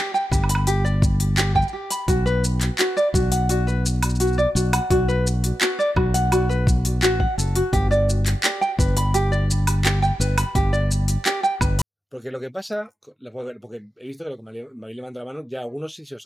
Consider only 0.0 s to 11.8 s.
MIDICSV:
0, 0, Header, 1, 4, 480
1, 0, Start_track
1, 0, Key_signature, 1, "major"
1, 0, Tempo, 705882
1, 1416, Time_signature, 4, 2, 24, 8
1, 8036, End_track
2, 0, Start_track
2, 0, Title_t, "Ukulele"
2, 0, Program_c, 0, 24
2, 0, Note_on_c, 0, 67, 86
2, 84, Note_off_c, 0, 67, 0
2, 96, Note_on_c, 0, 79, 94
2, 164, Note_off_c, 0, 79, 0
2, 216, Note_on_c, 0, 67, 65
2, 330, Note_off_c, 0, 67, 0
2, 337, Note_on_c, 0, 83, 81
2, 451, Note_off_c, 0, 83, 0
2, 456, Note_on_c, 0, 67, 101
2, 564, Note_off_c, 0, 67, 0
2, 575, Note_on_c, 0, 74, 97
2, 690, Note_off_c, 0, 74, 0
2, 935, Note_on_c, 0, 67, 77
2, 1044, Note_off_c, 0, 67, 0
2, 1057, Note_on_c, 0, 79, 100
2, 1125, Note_off_c, 0, 79, 0
2, 1177, Note_on_c, 0, 67, 71
2, 1290, Note_off_c, 0, 67, 0
2, 1296, Note_on_c, 0, 83, 77
2, 1410, Note_off_c, 0, 83, 0
2, 1417, Note_on_c, 0, 66, 101
2, 1524, Note_off_c, 0, 66, 0
2, 1535, Note_on_c, 0, 71, 97
2, 1650, Note_off_c, 0, 71, 0
2, 1896, Note_on_c, 0, 66, 82
2, 2004, Note_off_c, 0, 66, 0
2, 2017, Note_on_c, 0, 74, 98
2, 2085, Note_off_c, 0, 74, 0
2, 2136, Note_on_c, 0, 66, 73
2, 2250, Note_off_c, 0, 66, 0
2, 2256, Note_on_c, 0, 78, 72
2, 2370, Note_off_c, 0, 78, 0
2, 2376, Note_on_c, 0, 66, 101
2, 2484, Note_off_c, 0, 66, 0
2, 2496, Note_on_c, 0, 71, 88
2, 2610, Note_off_c, 0, 71, 0
2, 2856, Note_on_c, 0, 66, 80
2, 2964, Note_off_c, 0, 66, 0
2, 2977, Note_on_c, 0, 74, 98
2, 3045, Note_off_c, 0, 74, 0
2, 3097, Note_on_c, 0, 66, 75
2, 3211, Note_off_c, 0, 66, 0
2, 3217, Note_on_c, 0, 78, 68
2, 3331, Note_off_c, 0, 78, 0
2, 3337, Note_on_c, 0, 66, 103
2, 3444, Note_off_c, 0, 66, 0
2, 3457, Note_on_c, 0, 71, 92
2, 3570, Note_off_c, 0, 71, 0
2, 3817, Note_on_c, 0, 66, 79
2, 3924, Note_off_c, 0, 66, 0
2, 3936, Note_on_c, 0, 74, 93
2, 4004, Note_off_c, 0, 74, 0
2, 4056, Note_on_c, 0, 66, 68
2, 4170, Note_off_c, 0, 66, 0
2, 4176, Note_on_c, 0, 78, 77
2, 4290, Note_off_c, 0, 78, 0
2, 4297, Note_on_c, 0, 66, 98
2, 4404, Note_off_c, 0, 66, 0
2, 4416, Note_on_c, 0, 71, 98
2, 4530, Note_off_c, 0, 71, 0
2, 4777, Note_on_c, 0, 66, 101
2, 4884, Note_off_c, 0, 66, 0
2, 4896, Note_on_c, 0, 78, 72
2, 5010, Note_off_c, 0, 78, 0
2, 5017, Note_on_c, 0, 69, 72
2, 5124, Note_off_c, 0, 69, 0
2, 5138, Note_on_c, 0, 66, 92
2, 5245, Note_off_c, 0, 66, 0
2, 5255, Note_on_c, 0, 67, 96
2, 5364, Note_off_c, 0, 67, 0
2, 5377, Note_on_c, 0, 74, 98
2, 5491, Note_off_c, 0, 74, 0
2, 5737, Note_on_c, 0, 67, 82
2, 5845, Note_off_c, 0, 67, 0
2, 5857, Note_on_c, 0, 79, 99
2, 5925, Note_off_c, 0, 79, 0
2, 5977, Note_on_c, 0, 71, 73
2, 6085, Note_off_c, 0, 71, 0
2, 6097, Note_on_c, 0, 83, 76
2, 6211, Note_off_c, 0, 83, 0
2, 6216, Note_on_c, 0, 67, 102
2, 6324, Note_off_c, 0, 67, 0
2, 6336, Note_on_c, 0, 74, 98
2, 6450, Note_off_c, 0, 74, 0
2, 6695, Note_on_c, 0, 67, 80
2, 6803, Note_off_c, 0, 67, 0
2, 6815, Note_on_c, 0, 79, 98
2, 6884, Note_off_c, 0, 79, 0
2, 6937, Note_on_c, 0, 71, 75
2, 7045, Note_off_c, 0, 71, 0
2, 7056, Note_on_c, 0, 83, 70
2, 7170, Note_off_c, 0, 83, 0
2, 7176, Note_on_c, 0, 67, 95
2, 7284, Note_off_c, 0, 67, 0
2, 7295, Note_on_c, 0, 74, 97
2, 7409, Note_off_c, 0, 74, 0
2, 7655, Note_on_c, 0, 67, 90
2, 7763, Note_off_c, 0, 67, 0
2, 7774, Note_on_c, 0, 79, 98
2, 7844, Note_off_c, 0, 79, 0
2, 7895, Note_on_c, 0, 71, 69
2, 8003, Note_off_c, 0, 71, 0
2, 8036, End_track
3, 0, Start_track
3, 0, Title_t, "Fingered electric bass"
3, 0, Program_c, 1, 33
3, 214, Note_on_c, 1, 31, 100
3, 1108, Note_off_c, 1, 31, 0
3, 1415, Note_on_c, 1, 35, 100
3, 1828, Note_off_c, 1, 35, 0
3, 2135, Note_on_c, 1, 35, 96
3, 3028, Note_off_c, 1, 35, 0
3, 3094, Note_on_c, 1, 35, 97
3, 3251, Note_off_c, 1, 35, 0
3, 3335, Note_on_c, 1, 35, 99
3, 3748, Note_off_c, 1, 35, 0
3, 4055, Note_on_c, 1, 35, 100
3, 4777, Note_off_c, 1, 35, 0
3, 4777, Note_on_c, 1, 33, 78
3, 4933, Note_off_c, 1, 33, 0
3, 5017, Note_on_c, 1, 30, 74
3, 5173, Note_off_c, 1, 30, 0
3, 5255, Note_on_c, 1, 31, 100
3, 5668, Note_off_c, 1, 31, 0
3, 5975, Note_on_c, 1, 31, 95
3, 6869, Note_off_c, 1, 31, 0
3, 6933, Note_on_c, 1, 31, 97
3, 7091, Note_off_c, 1, 31, 0
3, 7175, Note_on_c, 1, 31, 95
3, 7588, Note_off_c, 1, 31, 0
3, 7894, Note_on_c, 1, 31, 103
3, 8036, Note_off_c, 1, 31, 0
3, 8036, End_track
4, 0, Start_track
4, 0, Title_t, "Drums"
4, 103, Note_on_c, 9, 82, 22
4, 171, Note_off_c, 9, 82, 0
4, 215, Note_on_c, 9, 36, 104
4, 217, Note_on_c, 9, 77, 26
4, 223, Note_on_c, 9, 82, 82
4, 283, Note_off_c, 9, 36, 0
4, 285, Note_off_c, 9, 77, 0
4, 291, Note_off_c, 9, 82, 0
4, 296, Note_on_c, 9, 77, 38
4, 336, Note_on_c, 9, 46, 61
4, 342, Note_on_c, 9, 82, 39
4, 364, Note_off_c, 9, 77, 0
4, 374, Note_on_c, 9, 77, 52
4, 404, Note_off_c, 9, 46, 0
4, 410, Note_off_c, 9, 82, 0
4, 442, Note_off_c, 9, 77, 0
4, 455, Note_on_c, 9, 46, 47
4, 462, Note_on_c, 9, 82, 44
4, 523, Note_off_c, 9, 46, 0
4, 530, Note_off_c, 9, 82, 0
4, 582, Note_on_c, 9, 82, 23
4, 650, Note_off_c, 9, 82, 0
4, 695, Note_on_c, 9, 36, 110
4, 701, Note_on_c, 9, 82, 75
4, 763, Note_off_c, 9, 36, 0
4, 769, Note_off_c, 9, 82, 0
4, 816, Note_on_c, 9, 46, 55
4, 822, Note_on_c, 9, 82, 32
4, 884, Note_off_c, 9, 46, 0
4, 890, Note_off_c, 9, 82, 0
4, 937, Note_on_c, 9, 39, 109
4, 937, Note_on_c, 9, 46, 48
4, 943, Note_on_c, 9, 82, 45
4, 1005, Note_off_c, 9, 39, 0
4, 1005, Note_off_c, 9, 46, 0
4, 1011, Note_off_c, 9, 82, 0
4, 1055, Note_on_c, 9, 36, 56
4, 1062, Note_on_c, 9, 82, 10
4, 1101, Note_off_c, 9, 82, 0
4, 1101, Note_on_c, 9, 82, 12
4, 1123, Note_off_c, 9, 36, 0
4, 1142, Note_off_c, 9, 82, 0
4, 1142, Note_on_c, 9, 82, 16
4, 1210, Note_off_c, 9, 82, 0
4, 1295, Note_on_c, 9, 46, 55
4, 1302, Note_on_c, 9, 82, 84
4, 1363, Note_off_c, 9, 46, 0
4, 1370, Note_off_c, 9, 82, 0
4, 1415, Note_on_c, 9, 36, 118
4, 1415, Note_on_c, 9, 46, 38
4, 1422, Note_on_c, 9, 82, 45
4, 1483, Note_off_c, 9, 36, 0
4, 1483, Note_off_c, 9, 46, 0
4, 1490, Note_off_c, 9, 82, 0
4, 1542, Note_on_c, 9, 82, 23
4, 1610, Note_off_c, 9, 82, 0
4, 1661, Note_on_c, 9, 82, 82
4, 1729, Note_off_c, 9, 82, 0
4, 1776, Note_on_c, 9, 39, 32
4, 1776, Note_on_c, 9, 46, 51
4, 1844, Note_off_c, 9, 39, 0
4, 1844, Note_off_c, 9, 46, 0
4, 1896, Note_on_c, 9, 39, 96
4, 1896, Note_on_c, 9, 46, 40
4, 1902, Note_on_c, 9, 82, 45
4, 1964, Note_off_c, 9, 39, 0
4, 1964, Note_off_c, 9, 46, 0
4, 1970, Note_off_c, 9, 82, 0
4, 2022, Note_on_c, 9, 82, 23
4, 2090, Note_off_c, 9, 82, 0
4, 2135, Note_on_c, 9, 36, 108
4, 2143, Note_on_c, 9, 82, 84
4, 2203, Note_off_c, 9, 36, 0
4, 2211, Note_off_c, 9, 82, 0
4, 2256, Note_on_c, 9, 46, 56
4, 2262, Note_on_c, 9, 82, 36
4, 2324, Note_off_c, 9, 46, 0
4, 2330, Note_off_c, 9, 82, 0
4, 2376, Note_on_c, 9, 46, 45
4, 2382, Note_on_c, 9, 82, 48
4, 2444, Note_off_c, 9, 46, 0
4, 2450, Note_off_c, 9, 82, 0
4, 2503, Note_on_c, 9, 82, 24
4, 2571, Note_off_c, 9, 82, 0
4, 2624, Note_on_c, 9, 82, 82
4, 2692, Note_off_c, 9, 82, 0
4, 2737, Note_on_c, 9, 46, 53
4, 2737, Note_on_c, 9, 77, 56
4, 2744, Note_on_c, 9, 82, 33
4, 2785, Note_off_c, 9, 82, 0
4, 2785, Note_on_c, 9, 82, 27
4, 2805, Note_off_c, 9, 46, 0
4, 2805, Note_off_c, 9, 77, 0
4, 2824, Note_off_c, 9, 82, 0
4, 2824, Note_on_c, 9, 82, 21
4, 2856, Note_on_c, 9, 46, 43
4, 2863, Note_off_c, 9, 82, 0
4, 2863, Note_on_c, 9, 82, 49
4, 2903, Note_off_c, 9, 82, 0
4, 2903, Note_on_c, 9, 82, 16
4, 2924, Note_off_c, 9, 46, 0
4, 2944, Note_off_c, 9, 82, 0
4, 2944, Note_on_c, 9, 82, 13
4, 2984, Note_off_c, 9, 82, 0
4, 2984, Note_on_c, 9, 82, 22
4, 3052, Note_off_c, 9, 82, 0
4, 3104, Note_on_c, 9, 82, 80
4, 3172, Note_off_c, 9, 82, 0
4, 3218, Note_on_c, 9, 46, 57
4, 3218, Note_on_c, 9, 77, 75
4, 3224, Note_on_c, 9, 82, 34
4, 3286, Note_off_c, 9, 46, 0
4, 3286, Note_off_c, 9, 77, 0
4, 3292, Note_off_c, 9, 82, 0
4, 3335, Note_on_c, 9, 36, 112
4, 3336, Note_on_c, 9, 46, 40
4, 3342, Note_on_c, 9, 82, 43
4, 3403, Note_off_c, 9, 36, 0
4, 3404, Note_off_c, 9, 46, 0
4, 3410, Note_off_c, 9, 82, 0
4, 3463, Note_on_c, 9, 82, 22
4, 3531, Note_off_c, 9, 82, 0
4, 3583, Note_on_c, 9, 82, 81
4, 3651, Note_off_c, 9, 82, 0
4, 3698, Note_on_c, 9, 46, 52
4, 3704, Note_on_c, 9, 82, 35
4, 3766, Note_off_c, 9, 46, 0
4, 3772, Note_off_c, 9, 82, 0
4, 3817, Note_on_c, 9, 39, 94
4, 3817, Note_on_c, 9, 46, 43
4, 3823, Note_on_c, 9, 82, 44
4, 3885, Note_off_c, 9, 39, 0
4, 3885, Note_off_c, 9, 46, 0
4, 3891, Note_off_c, 9, 82, 0
4, 3944, Note_on_c, 9, 82, 23
4, 4012, Note_off_c, 9, 82, 0
4, 4055, Note_on_c, 9, 36, 109
4, 4057, Note_on_c, 9, 77, 62
4, 4123, Note_off_c, 9, 36, 0
4, 4125, Note_off_c, 9, 77, 0
4, 4178, Note_on_c, 9, 46, 57
4, 4184, Note_on_c, 9, 82, 34
4, 4246, Note_off_c, 9, 46, 0
4, 4252, Note_off_c, 9, 82, 0
4, 4298, Note_on_c, 9, 46, 45
4, 4298, Note_on_c, 9, 77, 59
4, 4304, Note_on_c, 9, 82, 45
4, 4366, Note_off_c, 9, 46, 0
4, 4366, Note_off_c, 9, 77, 0
4, 4372, Note_off_c, 9, 82, 0
4, 4424, Note_on_c, 9, 82, 21
4, 4492, Note_off_c, 9, 82, 0
4, 4535, Note_on_c, 9, 36, 110
4, 4544, Note_on_c, 9, 82, 80
4, 4603, Note_off_c, 9, 36, 0
4, 4612, Note_off_c, 9, 82, 0
4, 4658, Note_on_c, 9, 46, 55
4, 4664, Note_on_c, 9, 82, 33
4, 4726, Note_off_c, 9, 46, 0
4, 4732, Note_off_c, 9, 82, 0
4, 4779, Note_on_c, 9, 39, 97
4, 4779, Note_on_c, 9, 46, 43
4, 4785, Note_on_c, 9, 82, 48
4, 4847, Note_off_c, 9, 39, 0
4, 4847, Note_off_c, 9, 46, 0
4, 4853, Note_off_c, 9, 82, 0
4, 4896, Note_on_c, 9, 36, 62
4, 4964, Note_off_c, 9, 36, 0
4, 5025, Note_on_c, 9, 82, 72
4, 5093, Note_off_c, 9, 82, 0
4, 5137, Note_on_c, 9, 46, 51
4, 5205, Note_off_c, 9, 46, 0
4, 5256, Note_on_c, 9, 36, 112
4, 5258, Note_on_c, 9, 46, 38
4, 5264, Note_on_c, 9, 82, 38
4, 5324, Note_off_c, 9, 36, 0
4, 5326, Note_off_c, 9, 46, 0
4, 5332, Note_off_c, 9, 82, 0
4, 5385, Note_on_c, 9, 82, 22
4, 5453, Note_off_c, 9, 82, 0
4, 5504, Note_on_c, 9, 82, 73
4, 5572, Note_off_c, 9, 82, 0
4, 5618, Note_on_c, 9, 39, 30
4, 5618, Note_on_c, 9, 46, 55
4, 5625, Note_on_c, 9, 82, 33
4, 5686, Note_off_c, 9, 39, 0
4, 5686, Note_off_c, 9, 46, 0
4, 5693, Note_off_c, 9, 82, 0
4, 5738, Note_on_c, 9, 39, 96
4, 5738, Note_on_c, 9, 46, 41
4, 5744, Note_on_c, 9, 82, 45
4, 5806, Note_off_c, 9, 39, 0
4, 5806, Note_off_c, 9, 46, 0
4, 5812, Note_off_c, 9, 82, 0
4, 5864, Note_on_c, 9, 82, 21
4, 5932, Note_off_c, 9, 82, 0
4, 5975, Note_on_c, 9, 36, 112
4, 5983, Note_on_c, 9, 82, 74
4, 6043, Note_off_c, 9, 36, 0
4, 6051, Note_off_c, 9, 82, 0
4, 6097, Note_on_c, 9, 46, 57
4, 6103, Note_on_c, 9, 82, 35
4, 6165, Note_off_c, 9, 46, 0
4, 6171, Note_off_c, 9, 82, 0
4, 6217, Note_on_c, 9, 46, 43
4, 6223, Note_on_c, 9, 82, 46
4, 6285, Note_off_c, 9, 46, 0
4, 6291, Note_off_c, 9, 82, 0
4, 6343, Note_on_c, 9, 82, 22
4, 6411, Note_off_c, 9, 82, 0
4, 6464, Note_on_c, 9, 82, 74
4, 6532, Note_off_c, 9, 82, 0
4, 6578, Note_on_c, 9, 46, 54
4, 6578, Note_on_c, 9, 77, 56
4, 6584, Note_on_c, 9, 82, 32
4, 6646, Note_off_c, 9, 46, 0
4, 6646, Note_off_c, 9, 77, 0
4, 6652, Note_off_c, 9, 82, 0
4, 6698, Note_on_c, 9, 39, 101
4, 6698, Note_on_c, 9, 46, 42
4, 6704, Note_on_c, 9, 82, 44
4, 6766, Note_off_c, 9, 39, 0
4, 6766, Note_off_c, 9, 46, 0
4, 6772, Note_off_c, 9, 82, 0
4, 6823, Note_on_c, 9, 82, 20
4, 6891, Note_off_c, 9, 82, 0
4, 6943, Note_on_c, 9, 82, 75
4, 7011, Note_off_c, 9, 82, 0
4, 7056, Note_on_c, 9, 46, 54
4, 7056, Note_on_c, 9, 77, 77
4, 7062, Note_on_c, 9, 82, 36
4, 7124, Note_off_c, 9, 46, 0
4, 7124, Note_off_c, 9, 77, 0
4, 7130, Note_off_c, 9, 82, 0
4, 7175, Note_on_c, 9, 36, 107
4, 7176, Note_on_c, 9, 46, 44
4, 7183, Note_on_c, 9, 82, 37
4, 7243, Note_off_c, 9, 36, 0
4, 7244, Note_off_c, 9, 46, 0
4, 7251, Note_off_c, 9, 82, 0
4, 7301, Note_on_c, 9, 82, 20
4, 7369, Note_off_c, 9, 82, 0
4, 7421, Note_on_c, 9, 82, 77
4, 7489, Note_off_c, 9, 82, 0
4, 7535, Note_on_c, 9, 46, 58
4, 7541, Note_on_c, 9, 82, 34
4, 7603, Note_off_c, 9, 46, 0
4, 7609, Note_off_c, 9, 82, 0
4, 7655, Note_on_c, 9, 39, 91
4, 7655, Note_on_c, 9, 46, 43
4, 7661, Note_on_c, 9, 82, 42
4, 7723, Note_off_c, 9, 39, 0
4, 7723, Note_off_c, 9, 46, 0
4, 7729, Note_off_c, 9, 82, 0
4, 7781, Note_on_c, 9, 82, 21
4, 7849, Note_off_c, 9, 82, 0
4, 7894, Note_on_c, 9, 36, 105
4, 7894, Note_on_c, 9, 77, 63
4, 7900, Note_on_c, 9, 82, 83
4, 7962, Note_off_c, 9, 36, 0
4, 7962, Note_off_c, 9, 77, 0
4, 7968, Note_off_c, 9, 82, 0
4, 8036, End_track
0, 0, End_of_file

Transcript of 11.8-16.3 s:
Porque lo que pasa, porque he visto que lo que me habéis levantado la mano, ya algunos sí os,